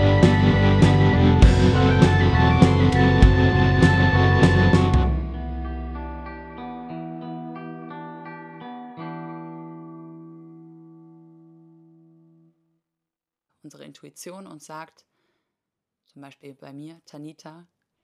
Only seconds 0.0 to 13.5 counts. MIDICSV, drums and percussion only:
0, 0, Header, 1, 2, 480
1, 0, Start_track
1, 0, Key_signature, 1, "minor"
1, 0, Tempo, 600601
1, 1139, Time_signature, 3, 2, 24, 8
1, 4503, Tempo, 638978
1, 5943, Tempo, 714286
1, 6903, Tempo, 757576
1, 9761, End_track
2, 0, Start_track
2, 0, Title_t, "Drums"
2, 181, Note_on_c, 9, 38, 101
2, 181, Note_on_c, 9, 51, 93
2, 261, Note_off_c, 9, 38, 0
2, 261, Note_off_c, 9, 51, 0
2, 656, Note_on_c, 9, 38, 87
2, 656, Note_on_c, 9, 51, 84
2, 736, Note_off_c, 9, 38, 0
2, 736, Note_off_c, 9, 51, 0
2, 1135, Note_on_c, 9, 49, 123
2, 1138, Note_on_c, 9, 36, 125
2, 1215, Note_off_c, 9, 49, 0
2, 1218, Note_off_c, 9, 36, 0
2, 1613, Note_on_c, 9, 38, 92
2, 1613, Note_on_c, 9, 51, 88
2, 1693, Note_off_c, 9, 38, 0
2, 1693, Note_off_c, 9, 51, 0
2, 2094, Note_on_c, 9, 38, 101
2, 2094, Note_on_c, 9, 51, 80
2, 2174, Note_off_c, 9, 38, 0
2, 2174, Note_off_c, 9, 51, 0
2, 2336, Note_on_c, 9, 51, 85
2, 2416, Note_off_c, 9, 51, 0
2, 2576, Note_on_c, 9, 51, 90
2, 2577, Note_on_c, 9, 36, 114
2, 2656, Note_off_c, 9, 51, 0
2, 2657, Note_off_c, 9, 36, 0
2, 3056, Note_on_c, 9, 38, 90
2, 3056, Note_on_c, 9, 51, 89
2, 3136, Note_off_c, 9, 38, 0
2, 3136, Note_off_c, 9, 51, 0
2, 3541, Note_on_c, 9, 38, 90
2, 3541, Note_on_c, 9, 51, 94
2, 3621, Note_off_c, 9, 38, 0
2, 3621, Note_off_c, 9, 51, 0
2, 3782, Note_on_c, 9, 38, 77
2, 3861, Note_off_c, 9, 38, 0
2, 3945, Note_on_c, 9, 43, 104
2, 4025, Note_off_c, 9, 43, 0
2, 9761, End_track
0, 0, End_of_file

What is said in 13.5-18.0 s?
unsere Intuition uns sagt, zum Beispiel bei mir, Tanita,